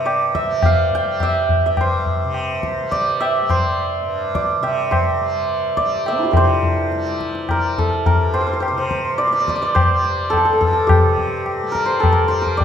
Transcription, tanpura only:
Already playing: G2 C3 G3
0.45 G3
1.04 G3
1.64 G2
2.24 C3
2.83 G3
3.42 G3
4.02 G2
4.61 C3
5.21 G3
5.79 G3
6.36 C3
6.94 G3
7.54 G3
8.12 G2
8.71 C3
9.30 G3
9.90 G3
10.47 G2
11.04 C3
11.63 G3
12.23 G3

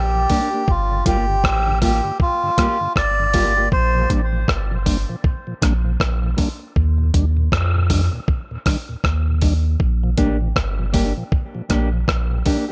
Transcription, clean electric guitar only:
0.30 A#3 D4 G4
0.53 A#3 D4 G4
1.07 A#3 F4 G4
1.68 muted clean electric guitar stroke
1.82 A#3 F4 G4
2.58 A#3 F4 G4
3.34 A#3 F4 G4
3.57 A#3 F4 G4
10.18 A#3 D4 G4
10.79 muted clean electric guitar stroke
10.93 A#3 D4 G4
11.69 A#3 D4 G4
12.46 A#3 D4 G4

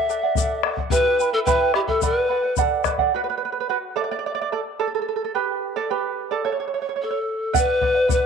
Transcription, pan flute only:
Already playing: E5
0.91 B4
1.33 A4
1.46 B4
1.75 G4
1.88 A4
2.05 B4
7.02 A4
7.58 B4
8.13 B4

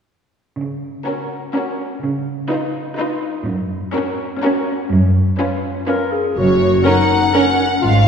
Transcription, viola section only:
1.07 C#4
1.54 C#4
2.50 D#4
2.97 D#4
3.94 C#4
4.42 C#4
5.39 C#4
5.88 C#4
6.85 C#4 A#4
7.34 C#4 A#4

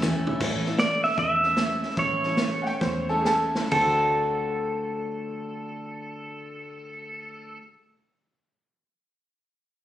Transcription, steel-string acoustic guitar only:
0.03 A2 E3 A3 C#4 E4 A4
0.42 A2 E3 A3 C#4 E4 A4
0.67 A3 C#4 E4 A4
0.79 A3 C#4 E4 A4
1.44 A3 C#4 E4 A4
1.57 A3 C#4 E4 A4
1.84 A3 C#4 E4 A4
1.97 A2 E3 A3 C#4 E4 A4
2.25 A3 C#4 E4 A4
2.38 A3 C#4 E4 A4
3.09 A3 C#4 E4 A4
3.26 A3 C#4 E4 A4
3.56 A3 C#4 E4 A4
3.67 D3
3.73 A3 D4
3.80 F#4 A4

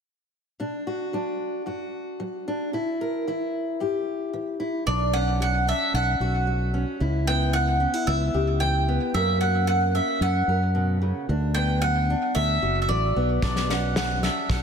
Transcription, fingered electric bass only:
4.87 B1
5.94 B1
6.20 B1
7.01 C#2
8.07 C#2
8.34 C#2
9.14 F#2
10.21 F#2
10.48 F#2
11.29 D2
12.36 D2
12.62 F#1
12.89 A1
13.16 B1
13.43 B1
14.50 B1

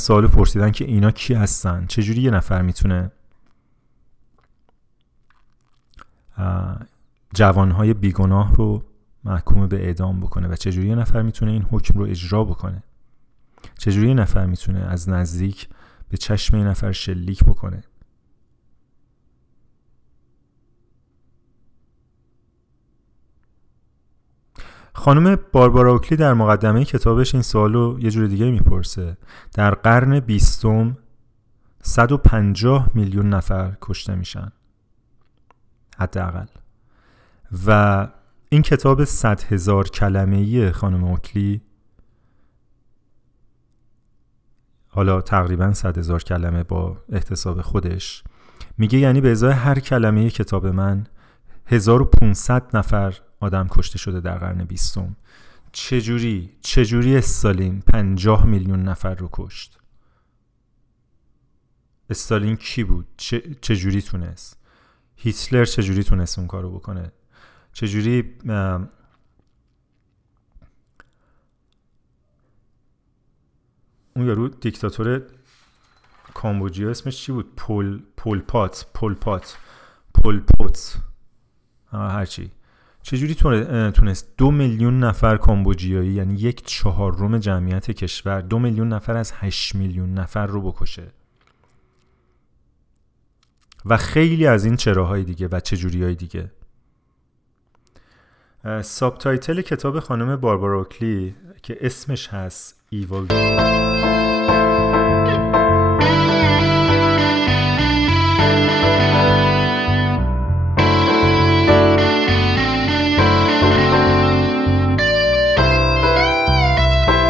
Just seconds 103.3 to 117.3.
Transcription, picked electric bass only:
103.30 G#1
103.58 A1
104.48 A1
104.78 A1
105.08 G1
105.38 A1
105.68 F#1
105.98 G1
106.42 G1
106.58 G1
106.88 G1
107.48 G1
107.78 B1
108.08 F#1
108.39 G1
108.83 G1
108.98 G1
109.28 G1
109.88 G1
110.18 B1
110.48 F1
110.77 F#1
111.23 F#1
111.38 F#1
111.69 F#1
112.29 F#1
112.58 A1
112.87 F1
113.17 F#1
113.62 F#1
113.76 F#1
114.07 F#1
114.66 F#1
114.97 A1
115.27 B1
115.57 C2
116.48 C2
116.77 C2
117.07 B1

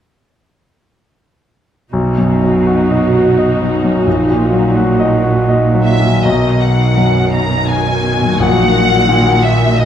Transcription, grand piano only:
1.93 B1
2.18 F#2
2.43 F#3
2.67 F#4
2.91 D#5
3.15 F#4
3.38 D#5
3.62 F#3
3.85 F#2
4.07 A#1
4.30 A#2
4.53 F#3
4.76 F#4
5.00 D#5
5.24 F#4
5.49 D#5
5.74 F#3
6.00 A#2
6.25 B1
6.97 F#2
8.40 A#1
9.09 A#2

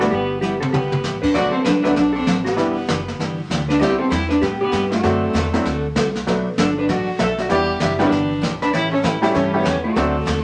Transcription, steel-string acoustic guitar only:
0.12 G3 B3 E4 G4
0.42 G3 B3 E4 G4
0.73 G3 B3 E4 G4
1.04 G3 B3 E4 G4
1.34 B2 F#3 A3 D4 F#4
1.65 B2 F#3 A3 D4 F#4
1.96 B2 F#3 A3 D4 F#4
2.27 B2 F#3 A3 D4 F#4
2.57 E3 B3 D4 G4
2.88 E3 B3 D4 G4
3.20 E3 B3 D4 G4
3.50 E3 B3 D4 G4
3.80 C3 G3 B3 E4 G4
4.10 C3 G3 B3 E4 G4
4.41 C3 G3 B3 E4 G4
4.71 C3 G3 B3 E4 G4
5.03 D3 A3 C4 F#4 A4
5.33 D3 A3 C4 F#4 A4
5.65 D3 A3 C4 F#4 A4
5.96 D3 A3 C4 F#4 A4
6.27 B2 F#3 A3 D4 F#4
6.58 B2 F#3 A3 D4 F#4
6.89 B2 F#3 A3 D4 F#4
7.19 B2 F#3 A3 D4 F#4
7.50 E3 B3 D4 G4
7.80 E3 B3 D4 G4
8.11 E3 B3 D4 G4
8.41 E3 B3 D4 G4
8.73 C#3 E3 A3 C#4 G4
9.03 C#3 E3 A3 C#4 G4
9.34 C#3 E3 A3 C#4 G4
9.65 C#3 E3 A3 C#4 G4
9.95 D3 A3 C4 F#4 A4
10.26 D3 A3 C4 F#4 A4

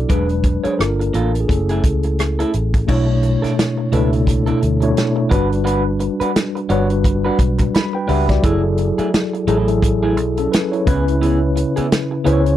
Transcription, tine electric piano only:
Already playing: F#3 B3 D4 E4 F#4 A4 D5
0.09 F#3 G#3 D4 B4
0.72 C5
0.77 A#3 D4 F4 A4 A#4
1.40 G#4
1.48 A3 C#4 E4 G#4 A4
2.87 B2 A3 D4 E4 C#5
3.92 B2 A3 D4 E4 A4
4.81 B2 A3 D4 E4 C#5
5.30 G3 D4 F#4 B4
6.69 G3 D4 F#4 B4
7.75 B5
7.95 B4 G5
8.10 G4 E5
8.29 F#4 D5
8.43 F#3 E4 G#4 A4
9.47 F#3 E4 G#4 A4
10.38 C#4 A4
10.52 B4
10.72 E4 C#5
10.86 C#3 C#4 E4 B4
12.24 C#3 C#4 E4 C5
12.33 C#5

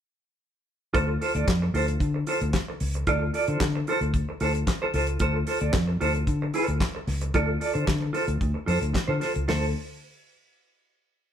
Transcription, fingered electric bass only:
0.94 D2
1.35 D2
1.48 F2
1.74 D2
2.00 D3
2.42 D2
2.81 C#2
3.07 D2
3.48 D3
3.60 D3
4.01 D2
4.41 D2
4.94 C#2
5.20 D2
5.62 D2
5.74 F2
6.01 D2
6.28 D3
6.68 D2
7.07 C#2
7.34 D2
7.75 D3
7.88 D3
8.28 D2
8.41 D2
8.67 F2
8.82 D2
9.08 D3
9.36 C#2
9.49 D2

